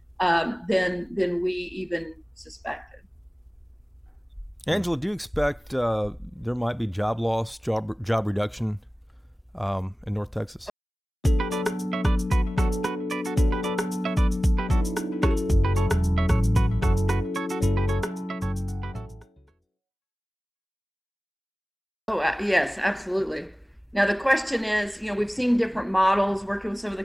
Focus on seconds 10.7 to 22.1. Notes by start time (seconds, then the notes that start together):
11.24 F#3 B3 D4 A4, kick, shaker
11.40 G4 B4
11.51 F#3 B3 D4 A4 B4 D5, shaker
11.66 cross-stick, shaker
11.79 shaker
11.93 C#5 E5
12.04 B4 D5, kick, cross-stick, shaker
12.19 shaker
12.31 F#4 B4, kick, shaker
12.57 F#3 B3 D4 F#4 A4, kick, cross-stick, shaker
12.72 shaker
12.84 F#4 B4, cross-stick, shaker
13.10 B4 D5, shaker
13.25 F#4 A4, shaker
13.36 F#3 B3 D4 A4, kick, shaker
13.52 G4 B4
13.63 F#3 B3 D4 A4 B4 D5, shaker
13.78 cross-stick, shaker
13.92 shaker
14.05 C#5 E5
14.17 B4 D5, kick, shaker
14.31 shaker
14.44 kick, shaker
14.58 G4 B4
14.69 F#3 B3 D4 D#4 F#4 A4, kick, shaker
14.78 E4
14.85 shaker
14.97 cross-stick, shaker
15.22 F#3 C#4 E4 G4 A4 C#5, kick, cross-stick, shaker
15.31 A4
15.37 shaker
15.50 F#1, kick, shaker
15.65 G4 B4
15.75 F#3 C#4 E4 A4 C#5, shaker
15.90 E1, cross-stick, shaker
16.04 shaker
16.18 C#5 E5
16.29 A1 A4 C#5, kick, cross-stick, shaker
16.44 shaker
16.56 F#4 B4, kick, shaker
16.81 F#1 F#3 C#4 E4 F#4 A4, kick, cross-stick, shaker
16.97 shaker
17.09 F#4 B4, cross-stick, shaker
17.35 A4 C#5, shaker
17.50 F#4 A4, shaker
17.61 F#1 F#3 C#4 E4 A4, shaker
17.77 G4 B4
17.87 F#3 C#4 E4 A4 C#5, shaker
18.03 cross-stick, shaker
18.16 shaker
18.30 C#5 E5
18.41 F#1 A4 C#5 G5, shaker
18.56 shaker
18.68 F#5, shaker
18.83 G4 B4
18.94 A1 F#3 C#4 E4 F#4 A4 E5, shaker
19.09 A1, shaker
19.21 C#5, cross-stick, shaker
19.36 C#2 F#4 C#5
19.47 A4 B4 C#5 E5, cross-stick, shaker
19.62 C#5 F#5, shaker